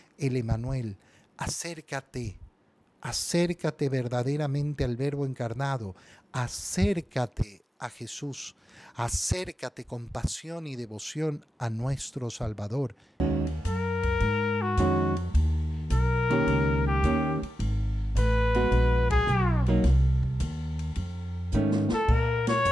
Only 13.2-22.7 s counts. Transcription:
Already playing: D#2 D#3 G#3 C#4 F#4
13.47 ride
13.65 F#2 A#4, kick, hi-hat pedal, ride
14.03 kick, ride
14.20 G#2, kick, ride
14.62 F#4
14.77 F2 D#3 G#3 C#4 F#4, kick, hi-hat pedal, ride
15.16 ride
15.34 D#2, kick, ride
15.90 B1 A#4, kick, hi-hat pedal, ride
16.30 D#3 A#3 C#4 G4, ride
16.47 C#2, kick, ride
16.87 G4
17.03 D#2 D#3 A#3 C#4 G4, kick, hi-hat pedal, ride
17.42 muted upright bass stroke, ride
17.59 G#1, kick, ride
18.15 A1 B4, kick, hi-hat pedal, ride
18.54 G#3 B3 F#4, ride
18.71 A#1, ride
19.10 G#4, kick, ride
19.27 B1, hi-hat pedal
19.66 F#3 A#3 D#4, ride
19.84 C2, kick, snare, ride
20.23 kick
20.40 D#2, kick, hi-hat pedal, ride
20.79 ride
20.96 F2, kick, ride
21.52 G#2 D#3 A3 C#4, hi-hat pedal
21.71 snare
21.89 muted upright bass stroke, snare
21.94 A4
22.08 A#2, kick, crash
22.13 A#4
22.47 C#5, snare, ride
22.65 F2, hi-hat pedal

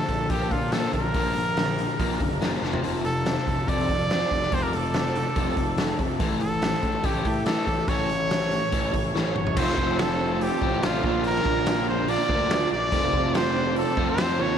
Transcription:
Already playing: A4
0.08 A#1 A#2 D3, kick, open hi-hat
0.30 A#1 A#2 D3 A#3 G4, kick, open hi-hat
0.51 A#2 D3 F4, kick, open hi-hat
0.72 A#2 D3 A#3 A4, snare, open hi-hat
0.93 A#1 A#2 D3 A#4, kick, open hi-hat
1.14 A#1 A#2 D3 A#3, kick, open hi-hat
1.36 A#2 D3, open hi-hat
1.57 A#2 D3, snare, open hi-hat
1.78 A#2 D3, open hi-hat
1.99 A#1 A#2 D3 A#3, kick, open hi-hat
2.20 F#1 A#2 D3, kick, open hi-hat
2.41 A#2 D3 A#3, snare, open hi-hat
2.62 F1 F2 C3 F3, snare
2.73 floor tom
2.82 F1 F2 C3 F3, open hi-hat
3.04 F2 C3 A4, open hi-hat
3.24 F2 C3, snare, open hi-hat
3.38 snare
3.46 F1 F2 C3, kick, open hi-hat
3.67 F1 F2 C3 F3 D5, kick, open hi-hat
3.89 F2 C3, kick, open hi-hat
4.10 F2 C3 F3, snare, open hi-hat
4.31 F1 F2 C3, kick, open hi-hat
4.43 snare
4.52 F1 F2 C3 F3 C5, kick, open hi-hat
4.63 A#4
4.73 F2 C3 A4, open hi-hat
4.94 F2 C3, snare, open hi-hat
5.15 F2 C3, open hi-hat
5.35 F1 F2 C3 F3, kick, open hi-hat
5.56 F1 F2 C3, kick, open hi-hat
5.77 F2 C3 F3, snare, open hi-hat
5.99 F1 F2 C3, kick, open hi-hat
6.20 A1 A2 E3 A3, kick, open hi-hat
6.40 A2 E3 A4, open hi-hat
6.62 A2 E3, snare, open hi-hat
6.73 snare
6.83 A1 A2 E3, kick, open hi-hat
7.03 A1 A2 E3 A3 G4, kick, open hi-hat
7.25 A2 E3, kick, open hi-hat
7.46 A2 E3 A3 A4, snare, open hi-hat
7.67 A1 A2 E3, kick, open hi-hat
7.88 A1 A2 E3 A3 C#5, kick, open hi-hat
8.09 A2 E3, open hi-hat
8.30 A2 E3, snare, open hi-hat
8.52 A2 E3, open hi-hat
8.72 A1 A2 E3 A3, kick, open hi-hat
8.93 A1 A2 E3, kick, open hi-hat
9.15 A1 A2 E3 A3, snare
9.36 G1 A2 E3 C#5, mid tom
9.47 floor tom
9.56 F1 F2 C3 F3 A3 C4 F4 C5, kick, crash
9.68 snare
9.78 F1, kick
9.99 A4, snare, open hi-hat
10.41 G4, open hi-hat
10.61 A1 F2 C3 F3 A3 C4 F4, kick
10.81 F2 C3 F3 A3 C4 F4, snare, open hi-hat
11.02 A#1 A#2 D3 F3 A#3 D4 F4, kick
11.24 A#4, open hi-hat
11.35 snare
11.45 A#1, kick
11.66 snare, open hi-hat
11.89 C5
12.07 A#2 D3 A#3 D4 F4 D5, open hi-hat
12.29 D2 A#2 D3 A#3 D4 F4, kick
12.49 F3 A#3 D4 F4, snare, open hi-hat
12.72 A#1 D5
12.92 F1 F2 C3 F3 A3 C4 F4, kick, open hi-hat
13.13 F1, kick
13.34 C5, snare, open hi-hat
13.76 A4, open hi-hat
13.97 F2 C3 F3 A3 C4 F4, kick
14.10 C5
14.18 F2 C3 F3 A3 C4 F4, snare, open hi-hat
14.39 D#2 A3 C4 F4 C#5

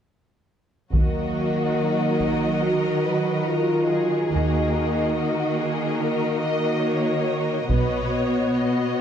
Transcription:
0.93 D#2 D#3 F#3 A#3 F#4 A#4 D#5, taiko
2.20 taiko
2.62 F#4 A#4
3.04 B4
3.45 F4 A#4
3.89 G#4
4.31 D#2 D#3 A#3 D#4 F#4 A#4 D#5
5.15 F#4
5.58 G#4
5.98 A#3 A#4
6.42 D#5
6.86 C#5
7.69 B1 B2 B3 F#4 B4 C#5, taiko
8.12 C#5
8.54 C#5 D#5
8.97 C#5

